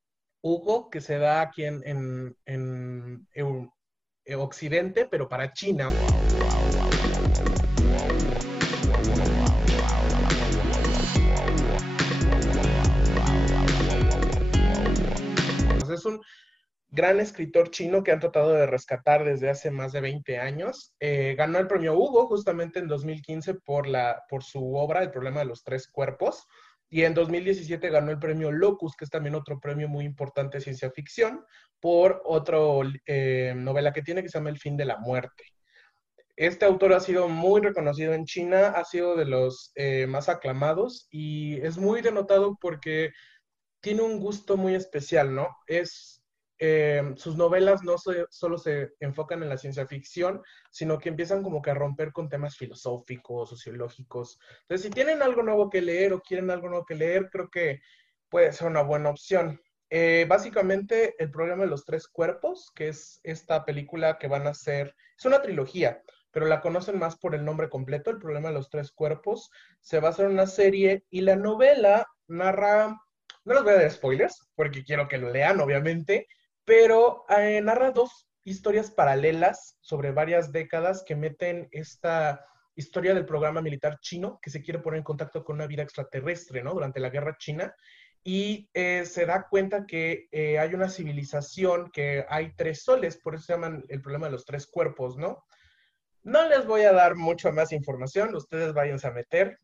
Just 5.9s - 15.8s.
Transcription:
Already playing: A1 C#3 F#3 F#4
6.08 kick, closed hi-hat
6.30 closed hi-hat
6.41 cross-stick
6.51 closed hi-hat
6.72 F#1, closed hi-hat
6.93 snare, clap, closed hi-hat
7.04 F#1, cross-stick
7.14 closed hi-hat
7.25 kick
7.35 closed hi-hat
7.46 cross-stick, closed hi-hat
7.56 kick, closed hi-hat
7.77 F#1 B3, kick, closed hi-hat
7.99 closed hi-hat
8.10 cross-stick
8.20 closed hi-hat
8.41 closed hi-hat
8.62 snare, clap, closed hi-hat
8.73 cross-stick
8.83 A1, kick, closed hi-hat
8.94 cross-stick
9.04 closed hi-hat
9.15 F#1, closed hi-hat
9.25 A1, closed hi-hat
9.46 kick, closed hi-hat
9.68 snare, closed hi-hat
9.79 cross-stick, closed hi-hat
9.89 closed hi-hat
10.10 F#1, closed hi-hat
10.31 F#1, snare, clap, closed hi-hat, reverse cymbal
10.42 cross-stick
10.52 closed hi-hat
10.63 A1
10.73 closed hi-hat
10.84 cross-stick, closed hi-hat
10.94 closed hi-hat
11.15 F#1 F#3 F#4, kick, closed hi-hat
11.37 closed hi-hat
11.48 cross-stick
11.58 closed hi-hat
11.79 closed hi-hat
12.00 C#3 C#4, snare, clap, closed hi-hat
12.11 cross-stick
12.21 A1, kick, closed hi-hat
12.32 cross-stick
12.42 closed hi-hat
12.53 F#1, closed hi-hat
12.63 A1 C#3 C#4, closed hi-hat
12.84 kick, closed hi-hat
13.06 closed hi-hat
13.17 cross-stick
13.27 C#3 C#4, closed hi-hat
13.48 F#1, closed hi-hat
13.69 snare, clap, closed hi-hat
13.80 F#1, cross-stick
13.90 F#3 F#4, closed hi-hat
14.01 kick
14.11 closed hi-hat
14.22 cross-stick, closed hi-hat
14.32 kick, closed hi-hat
14.53 F#1 G#3 G#4, kick, closed hi-hat
14.75 closed hi-hat
14.86 cross-stick
14.96 closed hi-hat
15.17 closed hi-hat
15.38 C#3 C#4, snare, clap, closed hi-hat
15.49 cross-stick
15.59 A1, kick, closed hi-hat
15.70 cross-stick

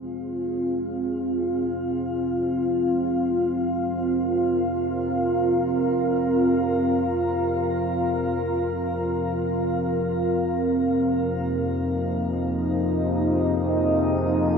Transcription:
Already playing: F2 C3 C4 F4 G#4 F5
3.24 A#4
10.03 F3
10.51 A#3
10.86 D#4
11.61 D#5
12.30 G#4

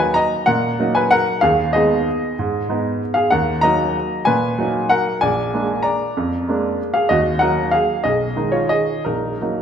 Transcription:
Already playing: D#2 F#3 A#3 D#4 A#4 F#5
0.00 B4 G#5
0.14 D#5 A#5
0.46 A#2 A#4 F#5
0.79 F#3 A#3 D#4
0.95 B4 G#5
1.11 A#4 F#5
1.41 D#2 G#4 F5
1.73 G#3 B3 D#4 G#4 D#5
2.39 G#2
2.69 G#3 B3 D#4
3.14 G#4 F5
3.30 D#2 A#4 F#5
3.61 F#3 A#3 D#4 D#5 A#5
4.25 A#2 B4 G#5
4.58 F#3 A#3 D#4
4.89 A#4 F#5
5.21 A#1 D5 G#5
5.54 G#3 A#3 D4
5.83 D5 A#5
6.17 F2
6.48 G#3 A#3 D4
6.94 G#4 F5
7.09 D#2 F#4 D#5
7.39 F#3 A#3 D#4 A#4 F#5
7.71 G#4 F5
8.04 B1 G#4 D#5
8.36 D#3 G#3 D#4
8.52 F4 C#5
8.69 G#4 D#5
9.05 A#1 D#4 A#4
9.41 F#3 A#3 D#4

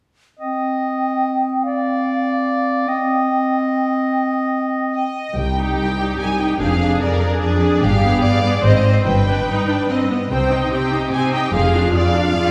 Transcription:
0.40 C4 D#5 G5
1.63 D5 F5
2.88 C4 D#5 G5
4.94 D#5
5.35 C2 G4 G5
5.56 D#4 G4
5.76 C2 G5
5.97 D#4 G4
6.18 C2 G#5
6.38 D#4 G4 G5
6.59 F1 F2 D4 G#4 F5
6.80 D4 G#4
7.00 F2 A#4 D5
7.20 D4 G#4
7.40 F2 G#4 D5
7.61 D4 G#4
7.81 G1 G2 G4 F5
8.02 B3 G#4
8.22 G2 D5 F5
8.43 B3 G#4
8.63 G#1 G#2 C4 C5 D#5
8.85 C4 C5
9.05 G1 G2 B4 G5
9.27 D4 B4
9.47 G2 D#4
9.68 D4
9.88 G2 C4 D#5
10.10 B3
10.30 C2 C3 C4 C5 G5
10.51 D#4 D#5
10.72 C3 C4 G4 C5 G5
10.92 D#4 D#5
11.12 C3 C4 C5 G#5
11.33 D#4 D#5 G5
11.53 F1 F2 F4 G#4 F5
11.74 D4 F4
11.93 F2 F4 G#4 D5 F5
12.15 D4 F4
12.34 F2 F4 G#4 D5

